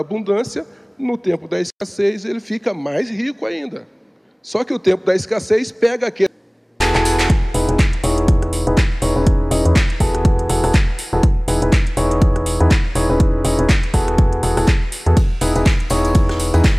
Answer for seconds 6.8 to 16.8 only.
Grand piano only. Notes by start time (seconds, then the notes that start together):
Already playing: E3 B3 E4 F#4 G#4 A4
6.95 E3 B3 E4 F#4 G#4 A4
7.54 E3 B3 D#4 E4 G#4 B4
7.69 E3 B3 D#4 E4 G#4 B4
8.04 E3 B3 D#4 E4 G#4 C#5
8.67 E3 B3 D#4 E4 G#4 B4
9.02 E3 B3 D#4 E4 G#4 C#5
9.16 E3 C#4 D#4 E4 G#4 B4
9.51 E3 C#4 D#4 E4 G#4 D#5
9.65 E3 C#4 D#4 E4 G#4 B4
10.00 E3 B3 E4 F#4 G#4 A4
10.50 E3 B3 E4 F#4 G#4 A4
10.64 E3 B3 E4 F#4 G#4 A4
11.13 E3 B3 E4 F#4 G#4 A4
11.48 E3 B3 D#4 E4 G#4 B4
11.62 E3 B3 D#4 E4 G#4 B4
11.97 E3 B3 D#4 E4 G#4 C#5
12.60 E3 B3 D#4 E4 G#4 B4
12.95 E3 B3 D#4 E4 G#4 C#5
13.10 E3 C#4 D#4 E4 G#4 B4
13.45 E3 C#4 D#4 E4 G#4 D#5
13.59 E3 C#4 D#4 E4 G#4 B4
13.94 E3 B3 E4 F#4 G#4 A4
14.43 E3 B3 E4 F#4 G#4 A4
14.57 E3 B3 E4 F#4 G#4 A4
15.06 E3 B3 E4 F#4 G#4 A4
15.41 E3 B3 D#4 E4 G#4 B4
15.56 E3 B3 D#4 E4 G#4 B4
15.90 E3 B3 D#4 E4 G#4 C#5
16.54 E3 B3 D#4 E4 G#4 B4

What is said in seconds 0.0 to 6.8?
abundância, no tempo da escassez ele fica mais rico ainda. Só que o tempo da escassez pega aqueles